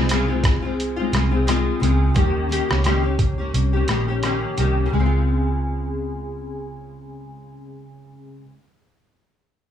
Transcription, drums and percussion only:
0, 0, Header, 1, 2, 480
1, 0, Start_track
1, 0, Tempo, 690449
1, 1498, Time_signature, 4, 2, 24, 8
1, 6746, End_track
2, 0, Start_track
2, 0, Title_t, "Drums"
2, 64, Note_on_c, 9, 42, 67
2, 79, Note_on_c, 9, 37, 79
2, 133, Note_off_c, 9, 42, 0
2, 149, Note_off_c, 9, 37, 0
2, 302, Note_on_c, 9, 36, 82
2, 303, Note_on_c, 9, 42, 63
2, 314, Note_on_c, 9, 37, 91
2, 372, Note_off_c, 9, 36, 0
2, 373, Note_off_c, 9, 42, 0
2, 383, Note_off_c, 9, 37, 0
2, 555, Note_on_c, 9, 42, 54
2, 625, Note_off_c, 9, 42, 0
2, 788, Note_on_c, 9, 42, 54
2, 797, Note_on_c, 9, 37, 80
2, 858, Note_off_c, 9, 42, 0
2, 866, Note_off_c, 9, 37, 0
2, 1029, Note_on_c, 9, 42, 68
2, 1035, Note_on_c, 9, 37, 64
2, 1099, Note_off_c, 9, 42, 0
2, 1105, Note_off_c, 9, 37, 0
2, 1273, Note_on_c, 9, 42, 46
2, 1342, Note_off_c, 9, 42, 0
2, 1500, Note_on_c, 9, 42, 70
2, 1502, Note_on_c, 9, 36, 91
2, 1569, Note_off_c, 9, 42, 0
2, 1571, Note_off_c, 9, 36, 0
2, 1753, Note_on_c, 9, 42, 58
2, 1823, Note_off_c, 9, 42, 0
2, 1882, Note_on_c, 9, 37, 82
2, 1951, Note_off_c, 9, 37, 0
2, 1976, Note_on_c, 9, 42, 56
2, 1991, Note_on_c, 9, 37, 74
2, 2045, Note_off_c, 9, 42, 0
2, 2061, Note_off_c, 9, 37, 0
2, 2217, Note_on_c, 9, 36, 80
2, 2217, Note_on_c, 9, 42, 59
2, 2287, Note_off_c, 9, 36, 0
2, 2287, Note_off_c, 9, 42, 0
2, 2464, Note_on_c, 9, 42, 51
2, 2533, Note_off_c, 9, 42, 0
2, 2696, Note_on_c, 9, 42, 52
2, 2705, Note_on_c, 9, 37, 79
2, 2766, Note_off_c, 9, 42, 0
2, 2774, Note_off_c, 9, 37, 0
2, 2939, Note_on_c, 9, 42, 58
2, 2945, Note_on_c, 9, 37, 61
2, 3008, Note_off_c, 9, 42, 0
2, 3014, Note_off_c, 9, 37, 0
2, 3181, Note_on_c, 9, 42, 47
2, 3251, Note_off_c, 9, 42, 0
2, 6746, End_track
0, 0, End_of_file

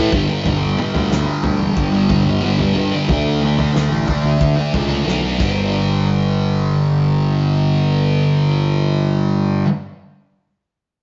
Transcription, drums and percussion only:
0, 0, Header, 1, 2, 480
1, 0, Start_track
1, 0, Tempo, 660793
1, 326, Time_signature, 4, 2, 24, 8
1, 8006, End_track
2, 0, Start_track
2, 0, Title_t, "Drums"
2, 90, Note_on_c, 9, 36, 100
2, 163, Note_off_c, 9, 36, 0
2, 332, Note_on_c, 9, 43, 81
2, 404, Note_off_c, 9, 43, 0
2, 571, Note_on_c, 9, 47, 75
2, 643, Note_off_c, 9, 47, 0
2, 688, Note_on_c, 9, 43, 80
2, 761, Note_off_c, 9, 43, 0
2, 811, Note_on_c, 9, 38, 69
2, 884, Note_off_c, 9, 38, 0
2, 1044, Note_on_c, 9, 43, 75
2, 1117, Note_off_c, 9, 43, 0
2, 1284, Note_on_c, 9, 36, 99
2, 1357, Note_off_c, 9, 36, 0
2, 1524, Note_on_c, 9, 36, 73
2, 1527, Note_on_c, 9, 43, 84
2, 1597, Note_off_c, 9, 36, 0
2, 1599, Note_off_c, 9, 43, 0
2, 1883, Note_on_c, 9, 43, 71
2, 1956, Note_off_c, 9, 43, 0
2, 2244, Note_on_c, 9, 36, 104
2, 2247, Note_on_c, 9, 43, 79
2, 2316, Note_off_c, 9, 36, 0
2, 2320, Note_off_c, 9, 43, 0
2, 2605, Note_on_c, 9, 43, 74
2, 2678, Note_off_c, 9, 43, 0
2, 2730, Note_on_c, 9, 38, 75
2, 2802, Note_off_c, 9, 38, 0
2, 2963, Note_on_c, 9, 36, 72
2, 2966, Note_on_c, 9, 43, 73
2, 3036, Note_off_c, 9, 36, 0
2, 3039, Note_off_c, 9, 43, 0
2, 3203, Note_on_c, 9, 36, 96
2, 3276, Note_off_c, 9, 36, 0
2, 3443, Note_on_c, 9, 36, 59
2, 3443, Note_on_c, 9, 43, 82
2, 3515, Note_off_c, 9, 36, 0
2, 3516, Note_off_c, 9, 43, 0
2, 3692, Note_on_c, 9, 38, 48
2, 3765, Note_off_c, 9, 38, 0
2, 3923, Note_on_c, 9, 36, 108
2, 3924, Note_on_c, 9, 49, 80
2, 3996, Note_off_c, 9, 36, 0
2, 3996, Note_off_c, 9, 49, 0
2, 8006, End_track
0, 0, End_of_file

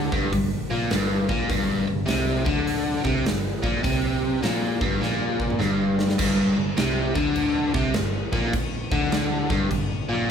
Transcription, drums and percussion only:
0, 0, Header, 1, 2, 480
1, 0, Start_track
1, 0, Tempo, 586510
1, 1226, Time_signature, 4, 2, 24, 8
1, 8434, End_track
2, 0, Start_track
2, 0, Title_t, "Drums"
2, 100, Note_on_c, 9, 36, 95
2, 182, Note_off_c, 9, 36, 0
2, 267, Note_on_c, 9, 36, 92
2, 269, Note_on_c, 9, 46, 59
2, 349, Note_off_c, 9, 36, 0
2, 351, Note_off_c, 9, 46, 0
2, 741, Note_on_c, 9, 46, 53
2, 746, Note_on_c, 9, 38, 106
2, 823, Note_off_c, 9, 46, 0
2, 828, Note_off_c, 9, 38, 0
2, 1057, Note_on_c, 9, 36, 97
2, 1139, Note_off_c, 9, 36, 0
2, 1224, Note_on_c, 9, 36, 108
2, 1226, Note_on_c, 9, 46, 53
2, 1306, Note_off_c, 9, 36, 0
2, 1308, Note_off_c, 9, 46, 0
2, 1703, Note_on_c, 9, 46, 58
2, 1708, Note_on_c, 9, 38, 109
2, 1785, Note_off_c, 9, 46, 0
2, 1790, Note_off_c, 9, 38, 0
2, 2015, Note_on_c, 9, 36, 108
2, 2097, Note_off_c, 9, 36, 0
2, 2188, Note_on_c, 9, 46, 60
2, 2270, Note_off_c, 9, 46, 0
2, 2494, Note_on_c, 9, 36, 100
2, 2576, Note_off_c, 9, 36, 0
2, 2667, Note_on_c, 9, 46, 59
2, 2672, Note_on_c, 9, 38, 114
2, 2749, Note_off_c, 9, 46, 0
2, 2754, Note_off_c, 9, 38, 0
2, 2975, Note_on_c, 9, 36, 99
2, 3057, Note_off_c, 9, 36, 0
2, 3145, Note_on_c, 9, 36, 115
2, 3148, Note_on_c, 9, 46, 61
2, 3226, Note_off_c, 9, 36, 0
2, 3229, Note_off_c, 9, 46, 0
2, 3627, Note_on_c, 9, 46, 60
2, 3632, Note_on_c, 9, 38, 107
2, 3709, Note_off_c, 9, 46, 0
2, 3714, Note_off_c, 9, 38, 0
2, 3938, Note_on_c, 9, 36, 105
2, 4020, Note_off_c, 9, 36, 0
2, 4112, Note_on_c, 9, 38, 65
2, 4194, Note_off_c, 9, 38, 0
2, 4417, Note_on_c, 9, 36, 75
2, 4499, Note_off_c, 9, 36, 0
2, 4503, Note_on_c, 9, 47, 68
2, 4585, Note_off_c, 9, 47, 0
2, 4586, Note_on_c, 9, 38, 83
2, 4668, Note_off_c, 9, 38, 0
2, 4902, Note_on_c, 9, 38, 99
2, 4984, Note_off_c, 9, 38, 0
2, 4985, Note_on_c, 9, 38, 82
2, 5064, Note_on_c, 9, 49, 118
2, 5064, Note_on_c, 9, 57, 65
2, 5067, Note_off_c, 9, 38, 0
2, 5067, Note_on_c, 9, 36, 106
2, 5146, Note_off_c, 9, 49, 0
2, 5146, Note_off_c, 9, 57, 0
2, 5149, Note_off_c, 9, 36, 0
2, 5543, Note_on_c, 9, 57, 63
2, 5548, Note_on_c, 9, 38, 115
2, 5625, Note_off_c, 9, 57, 0
2, 5630, Note_off_c, 9, 38, 0
2, 5856, Note_on_c, 9, 36, 113
2, 5938, Note_off_c, 9, 36, 0
2, 6020, Note_on_c, 9, 57, 67
2, 6102, Note_off_c, 9, 57, 0
2, 6337, Note_on_c, 9, 36, 110
2, 6419, Note_off_c, 9, 36, 0
2, 6497, Note_on_c, 9, 57, 67
2, 6502, Note_on_c, 9, 38, 114
2, 6579, Note_off_c, 9, 57, 0
2, 6583, Note_off_c, 9, 38, 0
2, 6814, Note_on_c, 9, 36, 103
2, 6896, Note_off_c, 9, 36, 0
2, 6984, Note_on_c, 9, 36, 111
2, 6984, Note_on_c, 9, 57, 70
2, 7066, Note_off_c, 9, 36, 0
2, 7066, Note_off_c, 9, 57, 0
2, 7296, Note_on_c, 9, 36, 102
2, 7378, Note_off_c, 9, 36, 0
2, 7463, Note_on_c, 9, 57, 58
2, 7467, Note_on_c, 9, 38, 119
2, 7544, Note_off_c, 9, 57, 0
2, 7549, Note_off_c, 9, 38, 0
2, 7775, Note_on_c, 9, 36, 108
2, 7857, Note_off_c, 9, 36, 0
2, 7945, Note_on_c, 9, 36, 89
2, 7947, Note_on_c, 9, 57, 65
2, 8026, Note_off_c, 9, 36, 0
2, 8029, Note_off_c, 9, 57, 0
2, 8434, End_track
0, 0, End_of_file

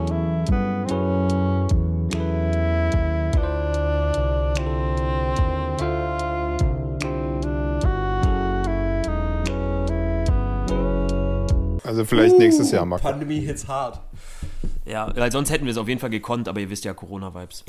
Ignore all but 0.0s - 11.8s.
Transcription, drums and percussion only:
0, 0, Header, 1, 2, 480
1, 0, Start_track
1, 0, Tempo, 816327
1, 522, Time_signature, 6, 3, 24, 8
1, 6934, End_track
2, 0, Start_track
2, 0, Title_t, "Drums"
2, 43, Note_on_c, 9, 42, 35
2, 102, Note_off_c, 9, 42, 0
2, 274, Note_on_c, 9, 42, 54
2, 286, Note_on_c, 9, 36, 70
2, 332, Note_off_c, 9, 42, 0
2, 345, Note_off_c, 9, 36, 0
2, 521, Note_on_c, 9, 42, 70
2, 580, Note_off_c, 9, 42, 0
2, 762, Note_on_c, 9, 42, 46
2, 821, Note_off_c, 9, 42, 0
2, 996, Note_on_c, 9, 42, 61
2, 1006, Note_on_c, 9, 36, 74
2, 1055, Note_off_c, 9, 42, 0
2, 1065, Note_off_c, 9, 36, 0
2, 1242, Note_on_c, 9, 42, 61
2, 1251, Note_on_c, 9, 26, 107
2, 1301, Note_off_c, 9, 42, 0
2, 1310, Note_off_c, 9, 26, 0
2, 1488, Note_on_c, 9, 42, 35
2, 1547, Note_off_c, 9, 42, 0
2, 1717, Note_on_c, 9, 42, 53
2, 1728, Note_on_c, 9, 36, 79
2, 1775, Note_off_c, 9, 42, 0
2, 1786, Note_off_c, 9, 36, 0
2, 1959, Note_on_c, 9, 42, 69
2, 1961, Note_on_c, 9, 36, 100
2, 2017, Note_off_c, 9, 42, 0
2, 2020, Note_off_c, 9, 36, 0
2, 2200, Note_on_c, 9, 42, 47
2, 2259, Note_off_c, 9, 42, 0
2, 2434, Note_on_c, 9, 42, 63
2, 2493, Note_off_c, 9, 42, 0
2, 2678, Note_on_c, 9, 42, 66
2, 2687, Note_on_c, 9, 26, 92
2, 2737, Note_off_c, 9, 42, 0
2, 2746, Note_off_c, 9, 26, 0
2, 2925, Note_on_c, 9, 42, 35
2, 2983, Note_off_c, 9, 42, 0
2, 3154, Note_on_c, 9, 42, 56
2, 3167, Note_on_c, 9, 36, 73
2, 3213, Note_off_c, 9, 42, 0
2, 3226, Note_off_c, 9, 36, 0
2, 3402, Note_on_c, 9, 42, 68
2, 3461, Note_off_c, 9, 42, 0
2, 3642, Note_on_c, 9, 42, 44
2, 3701, Note_off_c, 9, 42, 0
2, 3875, Note_on_c, 9, 42, 63
2, 3886, Note_on_c, 9, 36, 78
2, 3933, Note_off_c, 9, 42, 0
2, 3945, Note_off_c, 9, 36, 0
2, 4119, Note_on_c, 9, 42, 61
2, 4128, Note_on_c, 9, 26, 107
2, 4178, Note_off_c, 9, 42, 0
2, 4187, Note_off_c, 9, 26, 0
2, 4366, Note_on_c, 9, 42, 35
2, 4425, Note_off_c, 9, 42, 0
2, 4595, Note_on_c, 9, 42, 61
2, 4607, Note_on_c, 9, 36, 70
2, 4653, Note_off_c, 9, 42, 0
2, 4666, Note_off_c, 9, 36, 0
2, 4841, Note_on_c, 9, 36, 109
2, 4841, Note_on_c, 9, 42, 64
2, 4900, Note_off_c, 9, 36, 0
2, 4900, Note_off_c, 9, 42, 0
2, 5082, Note_on_c, 9, 42, 47
2, 5141, Note_off_c, 9, 42, 0
2, 5315, Note_on_c, 9, 42, 60
2, 5373, Note_off_c, 9, 42, 0
2, 5561, Note_on_c, 9, 42, 64
2, 5569, Note_on_c, 9, 26, 103
2, 5619, Note_off_c, 9, 42, 0
2, 5628, Note_off_c, 9, 26, 0
2, 5806, Note_on_c, 9, 42, 33
2, 5865, Note_off_c, 9, 42, 0
2, 6034, Note_on_c, 9, 42, 58
2, 6046, Note_on_c, 9, 36, 68
2, 6093, Note_off_c, 9, 42, 0
2, 6105, Note_off_c, 9, 36, 0
2, 6281, Note_on_c, 9, 42, 67
2, 6340, Note_off_c, 9, 42, 0
2, 6521, Note_on_c, 9, 42, 45
2, 6580, Note_off_c, 9, 42, 0
2, 6754, Note_on_c, 9, 42, 63
2, 6764, Note_on_c, 9, 36, 77
2, 6812, Note_off_c, 9, 42, 0
2, 6823, Note_off_c, 9, 36, 0
2, 6934, End_track
0, 0, End_of_file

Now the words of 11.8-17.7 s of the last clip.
Also vielleicht nächstes Jahr mal. Pandemie hits hart. Ja, weil sonst hätten wir es auf jeden Fall gekonnt, aber ihr wisst ja, Corona-Vibes.